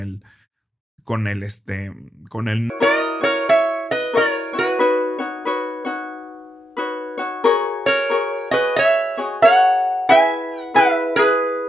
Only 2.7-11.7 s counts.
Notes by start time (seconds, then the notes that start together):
Already playing: F#4
2.80 E4 F#4 A#4 C#5 D#5
3.21 E4 F#4 C#5
3.25 A#4
3.49 C#5 E5
3.91 B4 D#5
4.14 E4 F#4 A#4 C#5
4.18 A#4
4.53 E4 F#4 C#5
4.59 F#4 B4
4.79 D#4 F#4 B4 C#5
5.19 D#4 F#4 C#5
5.45 D#4 F#4 B4 C#5
5.85 D#4 F#4 C#5
6.77 D#4 F#4 B4 C#5
7.18 D#4 F#4 C#5
7.44 F#4 G#4 A#4 C#5
7.86 A#4 C#5
8.10 F#4 G#4 A#4 C#5
8.51 F#4 G#4 B4 C#5 D#5
8.76 C#5 E5
9.17 F#4 G#4 C#5 D#5
9.42 F#4 G#4 A#4 C#5 F#5
10.09 E4 G#4 B4 E5 G#5
10.61 F#5
10.74 E4 G#4 B4 E5
11.16 E4 G#4 B4 E5